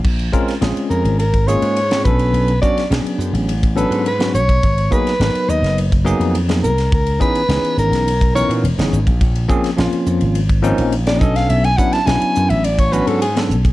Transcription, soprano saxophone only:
X:1
M:4/4
L:1/16
Q:1/4=105
K:Bbphr
V:1 name="Soprano saxophone"
z6 B2 B2 d4 =B2- | =B2 =d2 z6 B2 B2 ^c2- | ^c2 _c4 e2 z6 B2 | B2 c4 B4 d2 z4 |
z12 z =d e f | =e a ^f =a _a3 e =d ^c =B =A _A2 z2 |]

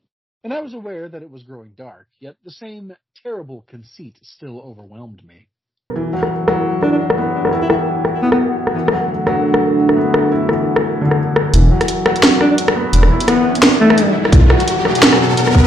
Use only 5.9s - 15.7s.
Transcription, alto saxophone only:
X:1
M:4/4
L:1/16
Q:"Swing 16ths" 1/4=172
K:Em
V:1 name="Alto saxophone"
z8 z2 D D z4 | z3 E E z4 z B, B, z4 | z16 | z16 |
z8 z2 D D z4 | z4 B,3 z3 A,4 z2 | z16 |]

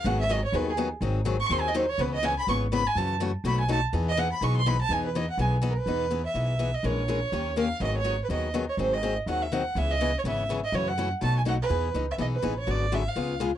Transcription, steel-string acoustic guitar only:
X:1
M:4/4
L:1/8
Q:"Swing" 1/4=247
K:E
V:1 name="Steel-string acoustic guitar"
[D,F,B,DG] z [D,F,B,DG] z [D,F,B,DG] z [D,F,B,DG] z | [D,F,^B,DG] z [D,F,B,DG] z [D,F,B,DG] z [D,F,B,DG] z | [C,E,B,CG] z [C,E,B,CG] z [C,E,B,CG] z [C,E,B,CG] z | [C,E,A,CF] z [C,E,A,CF] z [B,,F,A,DF] z [B,,F,A,DF] z |
[E,B,DG] z [E,B,DG] z [E,B,DG] z [E,B,DG] z | [E,B,DG] z [E,B,DG] z [E,B,DG] z [E,B,DG] z | [E,B,DG] z [E,B,DG] z [E,B,DG] z [E,B,DG] z | [E,G,CG^A] z [E,G,CGA] z [D,^A,C=GA] z [D,A,CGA] z |
[D,F,B,DG] z [D,F,B,DG] z [D,F,B,DG] z [D,F,B,DG] z | [D,F,^B,DG] z [D,F,B,DG] z [D,F,B,DG] z [D,F,B,DG] z | [C,E,B,CG] z [C,E,B,CG] z [C,E,B,CG] z [C,E,B,CG] z | [C,E,A,CF] z [C,E,A,CF] z [B,,F,A,DF] z [B,,F,A,DF] z |
[E,B,DG] z [E,B,DG] z [E,B,DG] z [E,B,DG] z | [=D,F,B,FG] z [D,F,B,FG] z [C,G,B,^EG] z [C,G,B,EG] z |]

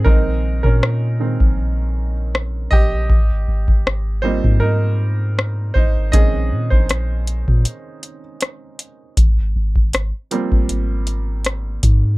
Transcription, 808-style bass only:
X:1
M:4/4
L:1/16
Q:"Swing 16ths" 1/4=79
K:Ab
V:1 name="808-style bass" clef=bass
B,,,3 B,,4 B,,,6- B,,, B,,,2 | A,,,2 A,,, A,,,4 A,,6- A,, A,,,2 | B,,,2 B,, B,,,4 B,, z8 | A,,,2 A,,, A,,,2 z2 A,,,6- A,,, A,,2 |]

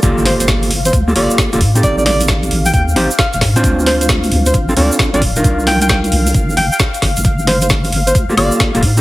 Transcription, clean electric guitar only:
X:1
M:4/4
L:1/16
Q:"Swing 16ths" 1/4=133
K:Gm
V:1 name="Clean electric guitar"
[B,FGA]6 z3 [B,FGA] [B,FGA]3 [B,FGA] z [CEGA]- | [CEGA]8- [CEGA]2 [CEGc] z4 [CDFc]- | [CDFc]8- [CDFc] [CDFA] [CDFA]3 [CDFA] z [DEFB]- | [DEFB]8- [DEFB]2 z6 |
z8 z [B,FGA] [B,FGA]3 [B,FGA] z [CE] |]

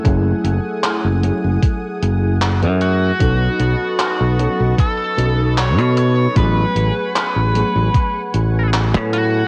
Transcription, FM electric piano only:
X:1
M:4/4
L:1/8
Q:1/4=76
K:F#dor
V:1 name="FM electric piano"
[F,A,CEG]3 [F,A,CEG]4- [F,A,CEG] | [F,B,CDA]3 [F,B,CDA]2 [F,B,CDA]3 | [F,A,B,CG]3 [F,A,B,CG]4- [F,A,B,CG] |]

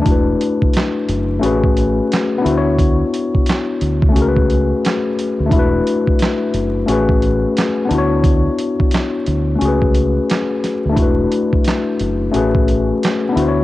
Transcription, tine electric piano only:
X:1
M:4/4
L:1/8
Q:"Swing 16ths" 1/4=88
K:A
V:1 name="Tine electric piano"
[A,DEFB]4 [A,CFGB]3 [B,DEF=c^c]- | [B,DEF=c^c]4 [A,CFG_B=B]4 | [A,DEFB]4 [A,CFGB]3 [B,DEFc]- | [B,DEFc]4 [A,CFGB]4 |
[A,DEFB]4 [A,CFGB]3 [B,DEF=c^c] |]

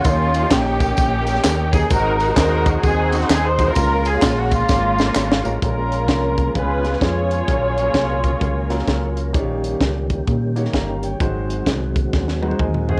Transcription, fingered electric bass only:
X:1
M:4/4
L:1/8
Q:"Swing" 1/4=129
K:Db
V:1 name="Fingered electric bass" clef=bass
E,,2 B,,,2 B,,,2 E,,2 | A,,,2 E,,2 E,,2 E,,2 | D,,2 B,,,2 A,,,2 A,,, =A,,, | B,,,2 C,,2 D,,2 F,,2 |
B,,,2 C,,2 D,,2 D,,2 | B,,,2 D,,2 B,,2 =G,,,2 | A,,,2 C,,2 E,,2 E,,2 |]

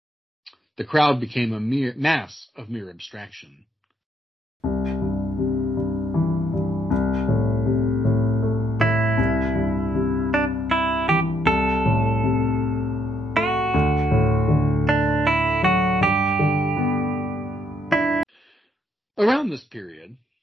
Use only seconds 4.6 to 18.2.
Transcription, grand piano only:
X:1
M:6/8
L:1/8
Q:3/8=53
K:C
V:1 name="Grand piano" clef=bass
C,, G,, C, G,, E, G,, | C,, A,, C, A,, A, A,, | C,, G,, C,3 E, | C,, A,, C,3 A, |
D,, A,, D,3 ^F, | G,, D, B,3 D |]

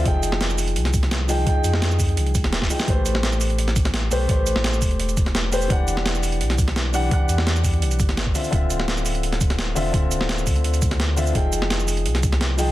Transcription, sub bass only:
X:1
M:4/4
L:1/16
Q:1/4=170
K:Am
V:1 name="Sub bass" clef=bass
F,,,8 C,,8 | z2 F,,6 C,,3 _E,,,3 z2 | A,,,12- A,,,2 B,,,2 | A,,,3 A,,,3 E,,,8- E,,,2 |
E,,,8 B,,,8 | z2 E,,6 B,,,2 G,,,4 z2 | D,,,12- D,,,2 E,,,2 | D,,,3 D,,,3 D,,8- D,,2 |
F,,,8 C,,8 |]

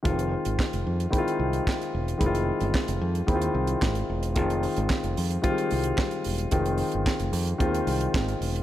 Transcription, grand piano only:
X:1
M:4/4
L:1/8
Q:1/4=111
K:Fdor
V:1 name="Grand piano"
[E,A,CF]3 z [E,A,C_F=F]3 z | [E,A,C_F=F]3 z [E,A,C_F=F]3 z | [E,A,CF]3 z [E,G,A,CF]3 z | [E,A,CF]3 z [E,A,CF]3 z |]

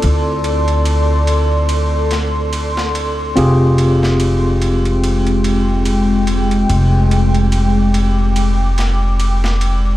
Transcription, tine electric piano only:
X:1
M:4/4
L:1/8
Q:"Swing 16ths" 1/4=72
K:Flyd
V:1 name="Tine electric piano"
[CEFA]8 | [CFG_A]8- | [CFG_A]8 |]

